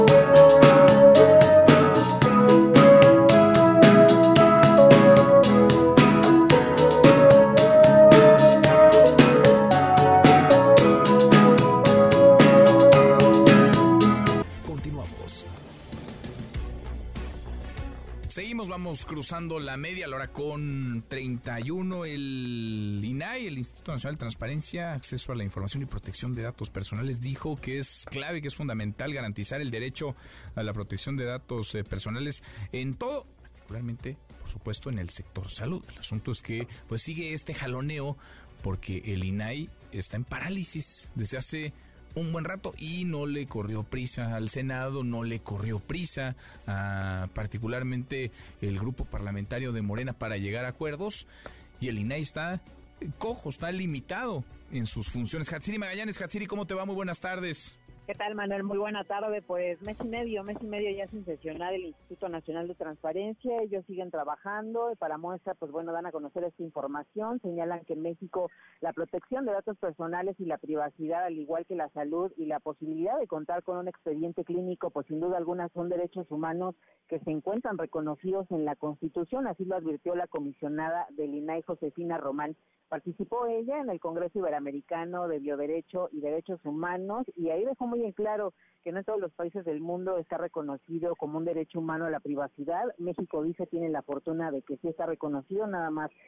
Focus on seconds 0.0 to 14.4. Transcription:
0.07 D#2 D#3 F#3 C#4 D#4 A4 C#5, kick, closed hi-hat
0.33 D#2 D#4 A4, snare, closed hi-hat
0.37 C#4
0.49 closed hi-hat
0.60 C#2 D#3 F#3 C#4 D#4 A4, snare, closed hi-hat
0.88 C#2 C#4 D#4 A4, kick, closed hi-hat
1.14 F#1 F#3 C#4 D#4 A4 D#5, closed hi-hat
1.41 F#1 C#4 D#4 A4, kick, closed hi-hat
1.66 D#3 F#3 C#4 D#4 A4, snare, closed hi-hat
1.94 B1 C#4 D#4 A4, open hi-hat
2.09 closed hi-hat
2.21 C#2 C#3 G#3 B3 E4 G#4, kick, closed hi-hat
2.25 B4
2.47 C#2 B3 E4 G#4, snare, closed hi-hat
2.74 A1 C#3 G#3 B3 E4 G#4 C#5, snare, closed hi-hat
3.02 B1 E4 G#4, kick, closed hi-hat
3.06 B3
3.29 G#1 G#3 B3 E4 E5, kick, closed hi-hat
3.33 G#4
3.54 B1 E4 G#4, kick, closed hi-hat
3.59 B3
3.81 B1 C#3 G#3 B3 E4 G#4, snare, closed hi-hat
4.09 B1 E4 G#4, closed hi-hat
4.13 B3
4.23 closed hi-hat
4.36 C#2 C#3 G#3 B3 E4 E5, kick, closed hi-hat
4.40 G#4
4.63 C#2 E4 G#4, kick, snare, closed hi-hat
4.67 B3
4.77 C#5, closed hi-hat
4.90 B1 C#3 G#3 B3 E4 G#4, snare, closed hi-hat
5.16 B1 E4 G#4 C#5, kick, closed hi-hat
5.21 B3
5.43 E1 G#3 B3 B4, closed hi-hat
5.47 E4 G#4
5.70 E1 G#4, kick, closed hi-hat
5.74 B3 E4
5.96 C#3 G#3 B3 E4 G#4, snare, closed hi-hat
6.23 C#2 E4 G#4, closed hi-hat
6.28 B3
6.50 D#2 D#3 F#3 C#4 D#4 A4 B4, kick, closed hi-hat
6.76 D#2 C#4 D#4 A4, closed hi-hat
6.91 closed hi-hat
7.04 B1 D#3 F#3 C#4 D#4 A4 C#5, snare, closed hi-hat
7.30 C#2 C#4 D#4 A4, kick, closed hi-hat
7.57 A1 F#3 C#4 D#4 A4 D#5, kick, closed hi-hat
7.83 C#2 C#4 D#4 A4, kick, closed hi-hat
8.11 C#2 D#3 F#3 C#4 D#4 A4, snare, closed hi-hat
8.37 C#2 C#4 D#4 A4, open hi-hat
8.52 closed hi-hat
8.63 D#2 D#3 F#3 D#5, kick, closed hi-hat
8.68 C#4 D#4 A4
8.90 D#2 D#4 A4, snare, closed hi-hat
8.95 C#4
9.04 B4, closed hi-hat
9.18 C#2 D#3 F#3 C#4 D#4 A4, snare, closed hi-hat
9.43 C#2 D#4 A4 C#5, kick, closed hi-hat
9.49 C#4
9.71 F#1 F#3 C#4 D#4 A4 F#5, closed hi-hat
9.97 F#1 D#4 A4, kick, closed hi-hat
10.02 C#4
10.23 D#3 F#3 C#4 D#4 A4, snare, closed hi-hat
10.50 B1 D#4 A4 C#5, closed hi-hat
10.55 C#4
10.77 C#2 C#3 G#3 B3 B4, kick, closed hi-hat
10.81 E4 G#4
11.04 C#2 B3 E4 G#4, snare, closed hi-hat
11.20 closed hi-hat
11.31 A1 C#3 G#3 B3 E4 G#4, snare, closed hi-hat
11.58 B1 E4 G#4, kick, closed hi-hat
11.62 B3
11.84 G#1 G#3 B3 E4 C#5, kick, closed hi-hat
11.88 G#4
12.11 B1 B3 E4 G#4, kick, closed hi-hat
12.39 B1 C#3 G#3 B3 E4 G#4, snare, closed hi-hat
12.65 B1 B3 E4 G#4, closed hi-hat
12.80 closed hi-hat
12.92 C#2 C#3 G#3 B3 E4 G#4, kick, closed hi-hat
13.20 C#2 E4 G#4, kick, snare, closed hi-hat
13.24 B3
13.34 closed hi-hat
13.46 B1 C#3 G#3 B3 E4 G#4, snare, closed hi-hat
13.73 B1 B3 E4 G#4, kick, closed hi-hat
13.99 E1 G#3 B3 E4, closed hi-hat
14.04 G#4
14.26 E1 B3 E4 G#4, kick, closed hi-hat

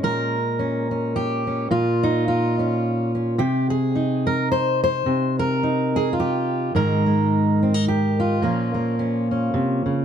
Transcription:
Already playing: G#3 C#4
0.03 A#2 A#4
0.59 C#4
0.91 C#4
1.16 G4
1.47 C#4
1.71 A#2 F4
2.03 D#4
2.28 F4
2.59 C#4
3.15 C#4
3.38 C3 G4
3.70 G#4
3.95 D#4
4.27 A#4
4.52 C5
4.84 C5
5.06 C3
5.39 A#4
5.63 D#4
5.96 G#4
6.13 F4
6.20 G4
6.75 G#2 D#3 G#3 D#4 A#4
7.06 G#3
7.63 C4
7.74 D#4
7.88 G4
8.20 F4
8.42 A#2 F3 A#3 C#4
8.74 A#3
8.99 C#4
9.31 C#4
9.54 C3
9.86 C#3

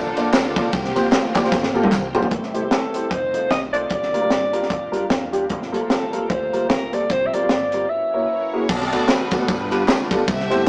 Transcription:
Already playing: F2 F3 A#3 D4 F4 A4 D5
0.17 A#3 D4 F4 A4 D5, ride, tambourine
0.33 C#2 D4 F4 A4, snare, clap, ride, tambourine
0.56 A#3 D4 F4 A4 D5, kick, ride, tambourine
0.73 C2 F3 A#3 C4 G4, kick, ride, tambourine
0.85 snare
0.96 A#1 A#3 C4 F4 G4 C5, ride, tambourine
1.12 A1 A#3 F4, snare, clap, ride, tambourine
1.35 A#3 C4 F4 G4 D5, kick, clap, ride, tambourine
1.44 A#3 C4 F4 G4 C5, snare
1.52 G1, kick, snare, tambourine
1.63 snare
1.74 A#3 C4 F4 G4 A4, tambourine
1.84 high tom
1.92 C2, clap, mid tom, tambourine
2.15 A#3 C4 F4 G4 C5, floor tom, tambourine
2.23 floor tom
2.31 A1 E3 G3 A3 C4 E4 G4, kick, closed hi-hat
2.43 snare
2.54 C2 A3 E4 G4 C5, closed hi-hat
2.63 A3 E4 G4 C5
2.71 A1 A4, snare, closed hi-hat
2.94 A3 E4 G4 C5, closed hi-hat
3.11 F1 D#3 F3 A3 C4 D#4 F4 C5, kick, closed hi-hat
3.34 C2 A3 D#4 F4 C5, closed hi-hat
3.51 B1 D#5, kick, snare, closed hi-hat
3.73 A3 D#4 F4 C5 D5, closed hi-hat
3.90 A#1 A#2 D3 G3 A#3 D4 F4, kick, closed hi-hat
4.03 snare
4.13 D2 G3 D4 F4 A#4, closed hi-hat
4.21 G3 D4 F4 A#4
4.30 G2, snare, closed hi-hat
4.53 G3 D4 F4 A#4, closed hi-hat
4.63 snare
4.70 F2, kick, closed hi-hat
4.92 G3 D4 F4 A#4, closed hi-hat
5.10 E2, kick, snare, closed hi-hat
5.32 G3 D4 F4 G4, closed hi-hat
5.49 G1 G2 F3 A3 G4 A4, kick, closed hi-hat
5.62 snare
5.72 A1 G3 A#3 F4 A4, closed hi-hat
5.81 G3 A#3 F4 A#4
5.90 A1 A4, snare, closed hi-hat
6.12 G3 A#3 F4 A#4, closed hi-hat
6.29 D2 C5, kick, closed hi-hat
6.53 G3 A#3 F4 A#4, closed hi-hat
6.69 C#2 A#4, kick, snare, closed hi-hat
6.93 G3 A#3 F4 A4 D5, closed hi-hat
7.09 C2 C3 F3 C4 C5, kick, closed hi-hat
7.26 E5
7.33 A1 G3 C4 F4 A#4 D5, closed hi-hat
7.42 G3 C4 F4 A#4
7.49 G1, snare, closed hi-hat
7.72 G3 C4 F4 A#4, closed hi-hat
7.89 E3 F#3 C#4 E4 F#4 E5
8.13 A#3 E4 F#4 A#4 C#5
8.22 B4
8.30 E4 A#4 C#5
8.53 A#3 E4 F#4 G#4
8.69 B1 B2 F#4 A4 D5, kick, crash, tambourine
8.81 snare
8.92 D2 A3 B3 D4 F#4 B4, ride, tambourine
9.08 A1 B4, snare, clap, ride, tambourine
9.31 A3 B3 D4 F#4 A4 B4, kick, ride, tambourine
9.40 A3 B3 D4 F#4 B4
9.48 G1 G2 D4 F4 B4, kick, ride, tambourine
9.71 G3 B3 D4 F4 B4, ride, tambourine
9.88 C#2, snare, clap, ride, tambourine
10.11 G3 B3 D4 F4 A4, kick, ride, tambourine
10.28 C2 C3 G4 A4 E5, kick, ride, tambourine
10.40 snare
10.50 G1 A3 C4 E4 G4 C5, ride, tambourine

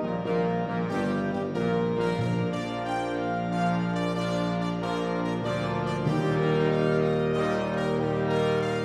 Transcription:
Already playing: D#3 G3 D#4 A#4
0.02 A#1 A#2 A#3 A#4
0.24 A#1 A#2 A#3 A#4
0.67 A#1 A#2 A#3 A#4
0.88 G1 G2 G3 G4
1.32 G1 G2 G3 G4
1.53 A#1 A#2 A#3 A#4
1.96 A#1 A#2 A#3 A#4
2.18 A#1 A#2 F3 A#3 D4 A#4
2.51 D5
2.85 G5
3.17 F5
3.49 A#2 F3 A#3 D4 F5
3.94 D5
4.15 A#2 F3 A#3 D4 D5
4.60 D5
4.79 A#2 F3 A#3 D4 A#4
5.23 A#4
5.42 D2 A#2 F3 A#3 D4 D5
5.85 D5
6.06 D#2 A#2 D#3 G3 A#3 D#4 G4 A#4
6.37 A#4
6.69 F5
7.00 D#5
7.32 A#2 G3 A#3 D#4 D#5
7.76 A#4
7.97 A#2 G3 A#3 D#4 G4
8.29 A#4
8.61 F5

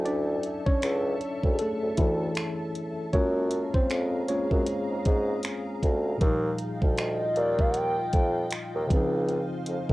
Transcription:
Already playing: D2 F#3 C#4 E4 A4 E5 A5
0.05 D4 D5, closed hi-hat
0.43 closed hi-hat
0.66 C#4 C#5, kick
0.82 C#2, finger snap, closed hi-hat
1.21 closed hi-hat
1.43 D2, kick
1.54 G#4
1.59 A3 A4, closed hi-hat
1.82 D2
1.97 D2 E3 E4, kick, closed hi-hat
2.35 finger snap, closed hi-hat
2.75 closed hi-hat
3.13 F#2 G#3 A#3 C#4 F4 G#4 C#5 F5 A#5, kick, closed hi-hat
3.51 closed hi-hat
3.74 C4 C5, kick
3.90 F2, finger snap, closed hi-hat
4.28 G#3 A#3 C#4 F4 C#5, closed hi-hat
4.51 F#2 G#3 G#4, kick
4.67 closed hi-hat
4.90 G#2
5.05 G#2, kick, closed hi-hat
5.43 finger snap, closed hi-hat
5.83 D2, kick, closed hi-hat
6.17 D#2 A#2 F3 D#5 G5, kick, closed hi-hat
6.21 G3 F4 F5
6.27 D#4
6.58 closed hi-hat
6.82 D2, kick
6.98 D#5, finger snap, closed hi-hat
7.36 D#2 D5, closed hi-hat
7.59 F5, kick
7.70 F#5, closed hi-hat
7.76 G5
8.13 F2, kick, closed hi-hat
8.51 finger snap, closed hi-hat
8.75 D#2
8.87 C#2 C#3 F3 C5 F5, kick
8.91 C4 D#4 G#4, closed hi-hat
8.96 D#4
9.29 closed hi-hat
9.66 F2, closed hi-hat
9.89 kick

